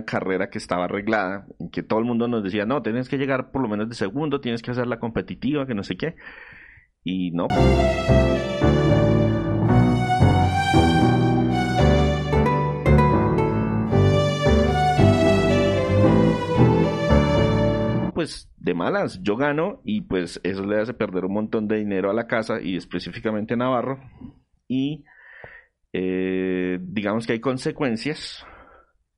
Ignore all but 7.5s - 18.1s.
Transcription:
<<
  \new Staff \with { instrumentName = "Violin section" } { \time 4/4 \key g \major \tempo 4 = 113 f''8 e''4 d''2 r8 | fis''4. g''4. r8 fis''8 | d''4 r2. | d''4. fis''8 e''4 d''8 c''8 |
b'4 a'8 d''2 r8 | }
  \new Staff \with { instrumentName = "Hollow-body jazz guitar" } { \time 4/4 \key g \major r1 | r1 | r4 a'16 b'8. c''16 b'8. a'8. r16 | r1 |
r1 | }
  \new Staff \with { instrumentName = "Grand piano" } { \clef bass \time 4/4 \key g \major << { <c, c f a c' g'>8 r8 <c, c f a c' g'>8 r8 <d, d e a d' fis'>8 <a,, a, e a d' fis'>4. | <b,, b, dis fis b fis'>8 r8 <fis,, fis, dis fis b fis'>8 r8 <e, e g b fis'>8 <b,, b, e g b fis'>4. | <d, d g b g'>8 r8 <d, d g b g'>8 r8 <d, d fis a fis'>8 <a,, a, d fis a fis'>4. | <g,, g, d g b g'>8 r8 <d, d g b g'>8 r8 <g,, g, e g b g'>8 <g,, g, e g b g'>4. |
<a,, a, e a c' g'>8 r8 <e,, e, e a c' g'>8 r8 <d, d fis a d' a'>8 <a,, a, fis a d' a'>4. | } \\ { r2. r8 r32 aes,,32 a,,32 bes,,32 | r1 | r1 | r2. r8 r32 fis,,32 g,,32 aes,,32 |
r2. r8 r32 bes,,32 b,,32 r32 | } >> }
  \new Staff \with { instrumentName = "Double bass" } { \clef bass \time 4/4 \key g \major c,8 r8 c,8 r8 d,8 a,,4 a,,8 | b,,8 r8 fis,,8 r8 e,8 b,,4. | d,8 r8 d,8 r8 d,8 a,,4. | g,,8 r8 d,8 r8 g,,8 g,,4 g,,8 |
a,,8 r8 e,,8 r8 d,8 a,,4 b,,8 | }
>>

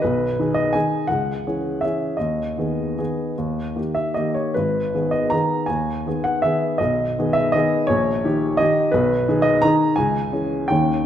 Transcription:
<<
  \new Staff \with { instrumentName = "Upright piano" } { \time 3/4 \key gis \minor \tempo 4 = 163 b'4. dis''8 gis''4 | fis''2 e''4 | dis''2.~ | dis''4. e''8 dis''8 cis''8 |
b'4. dis''8 ais''4 | gis''4. fis''8 e''4 | dis''4. e''8 dis''4 | cis''2 dis''4 |
b'4. dis''8 ais''4 | gis''2 g''4 | }
  \new Staff \with { instrumentName = "Upright piano" } { \time 3/4 \key gis \minor b,,4 <dis dis' gis'>4 <dis dis' gis'>4 | cis,4 <e cis' gis'>4 <e cis' gis'>4 | dis,4 <dis b gis'>4 <dis b gis'>4 | dis,4 <dis ais g'>4 <dis ais g'>4 |
gis,,4 <dis b gis'>4 <dis b gis'>4 | dis,4 <dis b gis'>4 <dis b gis'>4 | b,,4 <dis b gis'>4 <dis b gis'>4 | ais,,4 <dis dis' g'>4 <dis dis' g'>4 |
b,,4 <dis dis' gis'>4 <dis dis' gis'>4 | cis,4 <e cis' gis'>4 <dis, dis cis' dis'>4 | }
>>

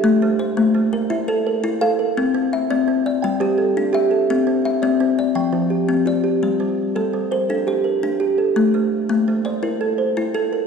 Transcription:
<<
  \new Staff \with { instrumentName = "Kalimba" } { \time 12/8 \key g \dorian \tempo 4. = 113 << { a'4 r8 bes4. e''4 bes'4. bes'8~ | bes'4 r8 d''4. g''8 g'8 a'4. a'8~ | a'4 r8 d''4. g''8 f'8 g'4. g'8~ | g'4 r8 a'4 c''8 a'4 bes'4. a'8~ |
a'4 r8 bes4 d''8 bes'4 c''4. bes'8 | } \\ { r8 a4 r8 a4 r8 a'4 r8 a'4 | r8 c'4 r8 c'4 r8 g4 r8 g'4 | r8 c'4 r8 c'4 r8 f4 r8 f'4 | r8 g4 r8 g4 r8 g'4 r8 g'4 |
r8 a4 r8 a4 r8 a'4 r8 a'4 | } >> }
  \new Staff \with { instrumentName = "Kalimba" } { \time 12/8 \key g \dorian << { e''8 r8 c''4. bes'4 a'4. f''4~ | f''8 r8 e''4. d''4 g'4. e''4~ | e''8 r8 e''4. d''4 r4. d''4~ | d''8 r2 bes'4 c''4. r4 |
r2 r8 c''4. r4 a'4 | } \\ { a4 r8 a4 r8 e'4 r8 e'4 r8 | c'4 r8 c'4 r8 g4 r8 d'4 r8 | c'4 r8 c'4 r8 f4 r8 c'4 r8 | g4 r8 g4 r8 d'4 r8 d'4 r8 |
a4 r8 a4 r8 e'4 r8 e'4 r8 | } >> }
>>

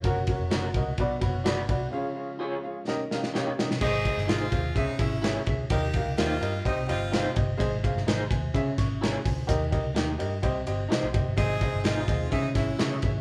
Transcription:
<<
  \new Staff \with { instrumentName = "Upright piano" } { \time 4/4 \key dis \minor \tempo 4 = 127 << { r1 | r1 | \key aes \major r1 | r1 |
r4 bes''8 <c'' aes''>4 <fes'' des'''>8 <des'' bes''>8 <c'' aes''>8~ | <c'' aes''>8 r2. r8 | r1 | } \\ { <fis' ais' cis''>8 <fis' ais' cis''>8 <fis' ais' cis''>8 <fis' ais' dis''>8 <fis' b' d''>8 <fis' b' cis''>8 <fis' b' d''>8 <fis' b' d''>8 | <eis' gis' cis''>8 <eis' gis' cis''>8 <eis' gis' cis''>8 <eis' gis' cis''>8 <cis' dis' g' ais' dis''>8 <cis' dis' g' ais' eis''>8 <cis' dis' g' ais' eis''>8 <cis' dis' g' ais' dis''>8 | <aes' c'' ees''>8 <aes' c'' ees''>8 <aes' c'' ees''>8 <aes' c'' f''>8 <aes' des'' fes''>8 <aes' des'' fes''>8 <aes' des'' fes''>8 <aes' des'' fes''>8 | <g' bes' ees''>8 <g' bes' f''>8 <g' bes' c''>8 <g' bes' ees''>8 <g' c'' ees''>8 <g' c'' ees''>8 <g' c'' f''>8 <g' c'' ees''>8 |
<aes' c'' ees''>8 <aes' c'' f''>8 r4 <aes' des'' fes''>8 r4. | <g' bes' ees''>8 <g' bes' ees''>8 <g' bes' ees''>8 <g' bes' ees''>8 <g' c'' ees''>8 <g' c'' ees''>8 <g' c'' ees''>8 <g' c'' ees''>8 | <aes' c'' ees''>8 <aes' c'' ees''>8 <aes' c'' ees''>8 <aes' c'' ees''>8 <aes' des'' fes''>8 <aes' des'' fes''>8 <aes' des'' fes''>8 <aes' des'' fes''>8 | } >> }
  \new Staff \with { instrumentName = "Upright piano" } { \clef bass \time 4/4 \key dis \minor r2 b,4. r8 | cis4. r8 dis4. r8 | \key aes \major aes,4. r8 des4. r8 | ees4. r8 c4. r8 |
aes,4. r8 des4. r8 | ees4. r8 c4. r8 | aes,4. r8 des4. r8 | }
  \new Staff \with { instrumentName = "Clean electric guitar" } { \time 4/4 \key dis \minor r4 <cis' fis' ais'>8 r4. <d' fis' b'>8 r8 | r4 <eis' gis' cis''>8 r4. <dis' g' cis''>8 r8 | \key aes \major r4 <ees' aes' c''>8 r4. <fes' aes' des''>8 r8 | r4 <bes ees' g'>8 r4. <ees' g' c''>8 r8 |
r4 <ees' aes' c''>8 r4. <fes' aes' des''>8 r8 | r4 <bes ees' g'>8 r4. <ees' g' c''>8 r8 | r4 <ees' aes' c''>8 r4. <fes' aes' des''>8 r8 | }
  \new Staff \with { instrumentName = "Saxophone section" } { \time 4/4 \key dis \minor r1 | r1 | \key aes \major <c' ees' aes'>4 <aes c' f'>4 <aes c' ees'>8 <aes des' fes'>4 r8 | <bes ees' g'>4 <g bes f'>4 <g c' ees'>8 <g c' f'>4 r8 |
r1 | r1 | <c' ees' aes'>4 <aes c' f'>4 <aes c' ees'>8 <aes des' fes'>4 r8 | }
  \new Staff \with { instrumentName = "Tonewheel organ" } { \time 4/4 \key dis \minor cis'2 d'2 | cis'1 | \key aes \major r1 | r1 |
r1 | r1 | c'2 des'2 | }
  \new Staff \with { instrumentName = "Tonewheel organ" } { \time 4/4 \key dis \minor << { <fis fis'>1 | <eis eis'>2 <g dis'>2 | \key aes \major r1 | r1 |
r1 | r1 | <ees ees'>2 <fes fes'>2 | } \\ { ais2 b2 | gis2 ais2 | r1 | r1 |
r1 | r1 | aes2 aes2 | } >> }
  \new Staff \with { instrumentName = "Picked electric bass" } { \clef bass \time 4/4 \key dis \minor fis,,8. eis,,16 fis,,8 cis,8 b,,8 fis,,4 bis,,8 | r1 | \key aes \major aes,,8. g,,16 aes,,8 ees,8 des,16 r16 aes,,4 d,8 | ees,8. des,16 ees,8 g,8 c,8 g,,4 g,,8 |
aes,,8. g,,16 aes,,8 ees,8 des8 aes,,4 d,8 | ees,8. des,16 ees,8 g,8 c,8 g,,8 r16 bes,,16 ges,,16 g,,16 | aes,,8. g,,16 aes,,8 ees,8 des8 aes,,8 des8 aes,,8 | }
  \new DrumStaff \with { instrumentName = "Drums" } \drummode { \time 4/4 <bd cymr>8 <bd cymr>8 <cymr sn>8 <bd cymr>8 <bd cymr>8 <bd cymr>8 <cymr sn>8 <bd cymr>8 | r4 r4 sn8 sn16 sn16 sn8 sn16 sn16 | <cymc bd>8 <bd cymr>16 sn16 <cymr sn>8 <bd cymr>8 <bd cymr>8 <bd cymr>8 <cymr sn>8 <bd cymr>8 | <bd cymr>8 <bd cymr>8 <cymr sn>8 cymr8 <bd cymr>8 <cymr sn>8 <cymr sn>8 <bd cymr>8 |
<bd cymr>8 <bd cymr>16 sn16 <cymr sn>8 <bd cymr>8 <bd cymr>8 <bd cymr sn>8 <cymr sn>8 <hho bd cymr>8 | <hhp bd cymr>8 <bd cymr>8 <cymr sn>8 cymr8 <bd cymr>8 cymr8 <cymr sn>8 <bd cymr>8 | <bd cymr>8 <bd cymr>8 <cymr sn>8 <bd cymr>8 <bd cymr>8 <bd cymr sn>8 <cymr sn>8 <bd cymr>8 | }
>>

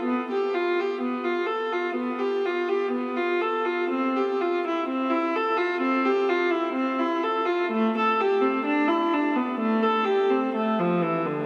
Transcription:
\new Staff \with { instrumentName = "Viola" } { \time 4/4 \key c \major \tempo 4 = 63 b16 g'16 f'16 g'16 b16 f'16 a'16 f'16 b16 g'16 f'16 g'16 b16 f'16 a'16 f'16 | c'16 g'16 f'16 e'16 c'16 e'16 a'16 f'16 c'16 g'16 f'16 e'16 c'16 e'16 a'16 f'16 | a16 a'16 g'16 c'16 d'16 e'16 d'16 b16 a16 a'16 g'16 c'16 a16 f16 e16 d16 | }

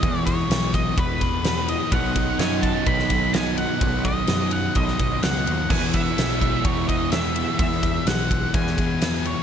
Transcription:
<<
  \new Staff \with { instrumentName = "Lead electric guitar" } { \time 4/4 \key e \major \tempo 4 = 127 dis''8 cis''4 dis''8 b'4. dis''8 | fis''4 gis''8 a''8 b''4 gis''8 fis''8~ | fis''8 dis''4 fis''8 dis''4 fis''4 | gis''8 e''4. cis''8 dis''8 e''4 |
e''4 fis''4 gis''4. cis''8 | }
  \new Staff \with { instrumentName = "Overdriven electric guitar" } { \clef bass \time 4/4 \key e \major <e gis b e'>1 | <b, dis fis b dis'>1~ | <b, dis fis b dis'>1 | <e gis b e'>1~ |
<e gis b e'>1 | }
  \new Staff \with { instrumentName = "Distorted electric guitar" } { \clef bass \time 4/4 \key e \major <e, b, e>4 <e, b, e>4. <b, e>8 <e, b, e>8 <b, e>8 | <b, fis b>4 <b, fis b>4. <fis b>8 <b, fis b>8 <fis b>8 | <b, fis b>4 <b, fis b>4. <fis b>8 <b, fis b>8 <fis b>8 | <e, b, e>4 <e, b, e>4. <b, e>8 <e, b, e>8 <b, e>8 |
<e, b, e>4 <e, b, e>4. <b, e>8 <e, b, e>8 <b, e>8 | }
  \new Staff \with { instrumentName = "Picked electric bass" } { \clef bass \time 4/4 \key e \major e,4 b,,4 e,2 | b,,4 fis,4 b,,2 | b,,4 fis,4 b,,8 b,,8 cis,8 dis,8 | e,4 b,,4 e,2 |
e,4 b,,4 e,2 | }
  \new DrumStaff \with { instrumentName = "Drums" } \drummode { \time 4/4 <bd cymr>8 <bd cymr>8 <cymr sn>8 <bd cymr>8 <bd cymr>8 <bd cymr>8 <cymr sn>8 cymr8 | <bd cymr>8 <bd cymr>8 <cymr sn>8 <bd cymr>8 <bd cymr>16 sn16 <bd cymr>8 <cymr sn>8 cymr8 | <bd cymr>8 <bd cymr>8 <cymr sn>8 cymr8 <bd cymr>16 sn16 <bd cymr>8 <cymr sn>8 cymr8 | <cymc bd>8 <bd cymr>8 <cymr sn>8 <bd cymr>8 <bd cymr>8 <bd cymr>8 <cymr sn>8 cymr8 |
<bd cymr>8 <bd cymr>8 <cymr sn>8 <bd cymr>8 <bd cymr>16 sn16 <bd cymr>8 <cymr sn>8 cymr8 | }
>>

